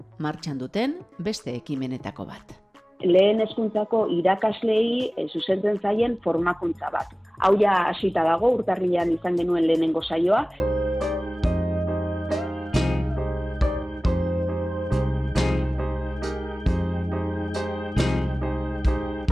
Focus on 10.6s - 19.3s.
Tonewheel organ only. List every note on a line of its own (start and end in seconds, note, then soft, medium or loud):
10.60 14.01 G#3 medium
10.60 14.01 D#4 medium
10.60 14.01 G5 medium
14.05 19.25 G#3 medium
14.05 19.25 D#4 medium
14.05 19.25 G5 medium
19.28 19.31 D#4 medium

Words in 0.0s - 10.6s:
martxan duten beste ekimenetako bat lehen hezkuntzako irakaslei e, zuzentzen zaien formakuntza bat. Hau ja hasita dago, urtarrilean izan genuen lehenengo saioa,